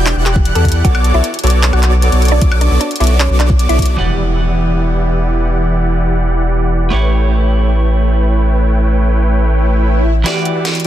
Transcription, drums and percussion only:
0.06 clap, closed hi-hat
0.26 clap, closed hi-hat
0.36 kick
0.45 closed hi-hat
0.55 closed hi-hat
0.65 kick, closed hi-hat
0.68 closed hi-hat
0.72 closed hi-hat
0.85 kick, closed hi-hat
0.95 high woodblock
1.04 closed hi-hat
1.24 closed hi-hat
1.34 closed hi-hat
1.39 closed hi-hat
1.44 closed hi-hat
1.47 closed hi-hat
1.50 closed hi-hat
1.63 clap, closed hi-hat
1.73 high woodblock
1.83 clap, closed hi-hat
2.02 closed hi-hat
2.12 closed hi-hat
2.22 closed hi-hat
2.25 closed hi-hat
2.28 closed hi-hat
2.41 kick, closed hi-hat
2.52 high woodblock
2.61 closed hi-hat
2.81 closed hi-hat
2.91 closed hi-hat
2.96 closed hi-hat
3.00 closed hi-hat
3.04 closed hi-hat
3.07 closed hi-hat
3.20 clap, closed hi-hat
3.40 clap, closed hi-hat
3.50 kick
3.59 closed hi-hat
3.69 closed hi-hat
3.79 kick, closed hi-hat
3.82 closed hi-hat
3.86 closed hi-hat
10.26 snare, closed hi-hat
10.45 closed hi-hat
10.65 snare, closed hi-hat
10.75 closed hi-hat
10.80 closed hi-hat

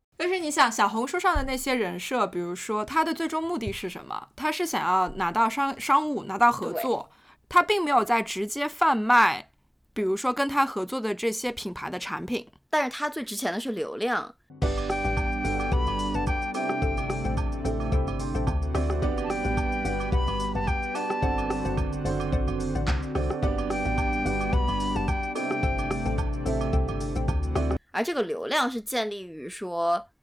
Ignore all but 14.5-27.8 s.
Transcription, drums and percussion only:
14.62 kick, crash, shaker
14.77 high agogo, shaker
14.90 cross-stick, open hi-hat, shaker
15.04 shaker
15.17 kick, high agogo, low woodblock, shaker
15.32 shaker
15.45 open hi-hat, shaker
15.60 high agogo, shaker
15.72 kick, shaker
15.87 high agogo, shaker
15.99 open hi-hat, shaker
16.14 shaker
16.27 kick, high agogo, low woodblock, shaker
16.42 shaker
16.54 open hi-hat, high agogo, shaker
16.69 cross-stick, shaker
16.82 kick, shaker
16.97 high agogo, shaker
17.10 cross-stick, open hi-hat, shaker
17.24 shaker
17.37 kick, high agogo, low woodblock, shaker
17.52 shaker
17.65 open hi-hat, shaker
17.80 high agogo, shaker
17.92 kick, shaker
18.07 high agogo, shaker
18.20 open hi-hat, shaker
18.35 shaker
18.47 kick, high agogo, low woodblock, shaker
18.62 shaker
18.75 cross-stick, open hi-hat, high agogo, shaker
18.90 cross-stick, shaker
19.02 kick, shaker
19.18 high agogo, shaker
19.30 cross-stick, open hi-hat, shaker
19.44 shaker
19.57 kick, high agogo, low woodblock, shaker
19.72 shaker
19.85 open hi-hat, shaker
20.00 high agogo, shaker
20.12 kick, shaker
20.27 high agogo, shaker
20.40 open hi-hat, shaker
20.55 shaker
20.67 kick, high agogo, low woodblock, shaker
20.83 shaker
20.95 open hi-hat, high agogo, shaker
21.10 cross-stick, shaker
21.23 kick, shaker
21.38 high agogo, shaker
21.50 cross-stick, open hi-hat, shaker
21.65 shaker
21.77 kick, high agogo, low woodblock, shaker
21.93 shaker
22.06 open hi-hat, shaker
22.20 high agogo, shaker
22.33 kick, shaker
22.48 high agogo, shaker
22.60 open hi-hat, shaker
22.75 shaker
22.87 kick, clap, high agogo, low woodblock, shaker
23.03 shaker
23.15 cross-stick, open hi-hat, high agogo, shaker
23.30 cross-stick, shaker
23.43 kick, shaker
23.58 high agogo, shaker
23.70 cross-stick, open hi-hat, shaker
23.85 shaker
23.98 kick, high agogo, low woodblock, shaker
24.13 shaker
24.26 open hi-hat, shaker
24.41 high agogo, shaker
24.53 kick, shaker
24.68 high agogo, shaker
24.80 open hi-hat, shaker
24.96 shaker
25.08 kick, high agogo, low woodblock, shaker
25.23 shaker
25.35 open hi-hat, high agogo, shaker
25.51 cross-stick, shaker
25.63 kick, shaker
25.79 high agogo, shaker
25.91 cross-stick, open hi-hat, shaker
26.05 shaker
26.18 kick, high agogo, low woodblock, shaker
26.33 shaker
26.46 open hi-hat, shaker
26.61 high agogo, shaker
26.73 kick, shaker
26.88 high agogo, shaker
27.00 open hi-hat, shaker
27.16 shaker
27.28 kick, high agogo, low woodblock, shaker
27.43 shaker
27.55 cross-stick, open hi-hat, high agogo, shaker
27.71 cross-stick, shaker

